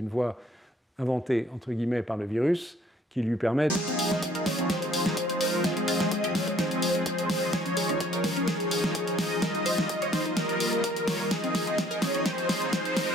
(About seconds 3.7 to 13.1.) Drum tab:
HH |xxo-xxoxxxoxxxo-|xxoxxxoxxxoxxxo-|xxoxxxoxxxoxxxo-|xxoxxxoxxxoxxxo-|
SD |o--o--o-o--o----|o--o--o-o-----o-|o-----o-o--o--o-|o--o--o-o-----o-|
BD |o---o---o---o---|o---o--oo---o---|o---o---o---o---|o---o--oo---o---|

HH |xxoxxxoxxxoxxxo-|
SD |o-o-o-o-o-o-o-o-|
BD |o---o---o---o---|